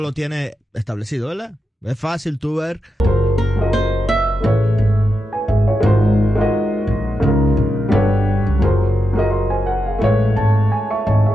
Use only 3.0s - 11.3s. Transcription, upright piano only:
3.02 F#3 F4 G#4 A#4
3.07 C5
3.56 F#3 F4 G#4
3.60 A4 D#5
3.66 A#4
4.41 A3 E4 G#4
4.45 B4 C#5
5.33 B4 G#5
5.48 G#4 E5
5.68 E4 C#5
5.80 G#3 D#4 F4 F#4
5.85 A#4 C5
6.35 G#3 D#4 F4 F#4
6.40 A#4 D#5
7.20 C#3 G#3 D#4
7.24 F4 A#4
7.89 G3 D4 F#4 A4
7.93 B4 C#5
8.59 F#3 F4 G#4
8.63 A#4 C5
9.13 F#3 F4 G#4
9.17 A#4 D#5
9.31 D#5 C6
9.50 C5 G#5
9.66 A#4 F#5
9.86 G#4 F5
9.99 G#3 A3 E4 B4
10.04 C#5
10.36 A5
10.72 G#5
10.91 E5 C#6
11.07 C#5 D#5 A5
11.26 G#4 E5

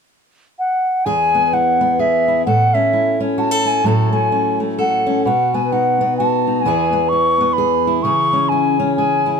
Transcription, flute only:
0.59 F#5
1.05 G#5
1.54 F#5
2.00 E5
2.46 F#5
2.74 E5
3.39 A5
3.67 G#5
3.86 A5
4.13 G#5
4.80 F#5
5.25 F#5
5.54 G#5
5.72 F#5
6.17 A5
6.61 G#5
7.09 C#6
7.53 B5
8.03 C#6
8.49 G#5
8.96 G#5

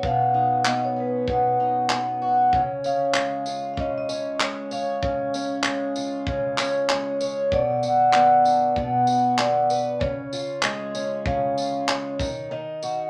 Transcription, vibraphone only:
0.06 F5
0.68 D#5
0.85 C#5
1.00 B4
2.86 F5
3.74 F5
3.80 D#5
3.98 D#5
4.43 C#5
4.73 F5
6.90 C#5
7.53 D5
8.14 D5
8.78 F#5
9.40 D5
10.00 C#5
10.64 D#5
11.27 F5
11.90 C#5
12.52 D#5

